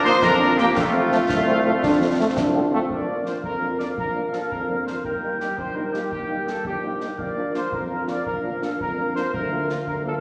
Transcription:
Already playing: A#1 F4
0.04 F3 A#3 D4 D#4 C5 C6, snare
0.22 F2 D4 A#4 A#5, concert bass drum, snare
0.40 F3 A#3 D4
0.58 F3 A#3 D4 G4 G5, snare
0.75 F2 A3 C4 F4 F5, concert bass drum, snare, crash
0.94 F3 A3 C4
1.11 F3 A3 C4, snare
1.29 C2 A3, concert bass drum, snare
1.47 F3 A3 C4
1.65 F3 A3 C4
1.82 F2 D4, concert bass drum, snare
2.01 F3 A3 C4
2.18 F3 A3 C4
2.36 C2 D4, concert bass drum, snare
2.54 F3 A3 C4
2.72 F3 A3 C4
2.90 A#1 A#4 D5 F5, concert bass drum
3.08 F3 A#3 D4
3.26 F3 A#3 D4 C5, snare
3.43 F2 A#4, concert bass drum
3.62 F3 A#3 D4
3.78 F3 A#3 D4 D5, snare
3.97 A#1 A#4, concert bass drum
4.15 F3 A#3 D4
4.33 F3 A#3 D4 A4, snare
4.50 F2 A#4, concert bass drum
4.69 F3 A#3 D4
4.87 F3 A#3 D4 C5, snare
5.04 D#2 A#4 G5, concert bass drum
5.23 G3 A#3 D#4
5.40 G3 A#3 D#4 G4, snare
5.57 A#1 C5, concert bass drum
5.75 G3 A#3 D#4 A#4
5.93 G3 A#3 D#4 G4, snare
6.10 D#2 G4, concert bass drum
6.29 G3 A#3 D#4
6.47 G3 A#3 D#4 A4, snare
6.65 A#1 G4, concert bass drum
6.83 G3 A#3 D#4
7.01 G3 A#3 D#4, snare
7.18 A#1 A#4 D5 F5, concert bass drum
7.36 F3 A#3 D4
7.54 F3 A#3 D4 C5, snare
7.72 F2 A#4, concert bass drum
7.91 F3 A#3 D4
8.08 F3 A#3 D4 D5, snare
8.26 A#1 A#4, concert bass drum
8.44 F3 A#3 D4
8.61 F3 A#3 D4 A4, snare
8.80 F2 A#4, concert bass drum
8.97 F3 A#3 D4
9.15 F3 A#3 D4 C5, snare
9.33 D2 A#4 F5, concert bass drum
9.52 F3 A#3 D4
9.69 F3 A#3 D4 F4, snare
9.87 D2 A#4, concert bass drum
10.05 F3 A#3 D4 A4

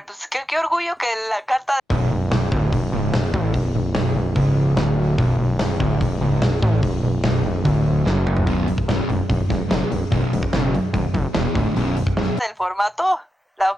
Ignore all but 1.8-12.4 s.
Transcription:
1.90 B0 B1, kick, open hi-hat
2.11 B0 B1
2.31 B0 B1, snare, open hi-hat
2.52 D1 D2, kick
2.72 B0 B1, kick, open hi-hat
2.92 C#1 C#2
3.13 B0 B1, snare, open hi-hat
3.34 A1 A2, kick
3.54 B0 B1, kick, open hi-hat
3.75 B0 B1
3.95 B0 B1, snare, open hi-hat
4.15 B0 B1
4.36 C#1 C#2, kick, open hi-hat
4.77 D1 D2, snare, open hi-hat
5.18 B0 B1, kick, open hi-hat
5.39 B0 B1
5.59 B0 B1, snare, open hi-hat
5.80 D1 D2, kick
6.01 B0 B1, kick, open hi-hat
6.21 C#1 C#2
6.42 B0 B1, snare, open hi-hat
6.62 A1 A2, kick
6.83 B0 B1, kick, open hi-hat
7.03 B0 B1
7.24 B0 B1, snare, open hi-hat
7.45 B0 B1
7.65 D1 D2, kick, open hi-hat
8.06 F#1 F#2, snare
8.27 mid tom
8.36 floor tom
8.46 B0 B1 F#2 B2, kick, open hi-hat
8.68 B1 F#2, open hi-hat
8.78 kick
8.88 B0 B1 F#2 B2, snare, open hi-hat
9.09 B0 B1 F#2, open hi-hat
9.29 B0 B1 F#2, kick, open hi-hat
9.49 B0 B1 F#2, kick, snare, open hi-hat
9.69 F#1 B1 F#2 B2, snare, open hi-hat
9.91 B0 B1 F#2, open hi-hat
10.11 B0 B1 F#2 B2, kick, open hi-hat
10.33 B0 B1 F#2, open hi-hat
10.43 kick
10.53 F#1 B1 F#2 B2, snare, open hi-hat
10.73 B1 F#2, open hi-hat
10.94 B0 B1 F#2, kick, open hi-hat
11.14 F#1 B1 F#2, kick, open hi-hat
11.34 E1 E2 B2 E3, snare, open hi-hat
11.55 D1 D2 A2 D3, kick, open hi-hat
11.75 B0 B1 F#2 B2, open hi-hat
11.96 B1 F#2, open hi-hat
12.07 kick
12.17 B0 B1 F#2 B2, snare, open hi-hat

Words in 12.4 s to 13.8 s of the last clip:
del formato, la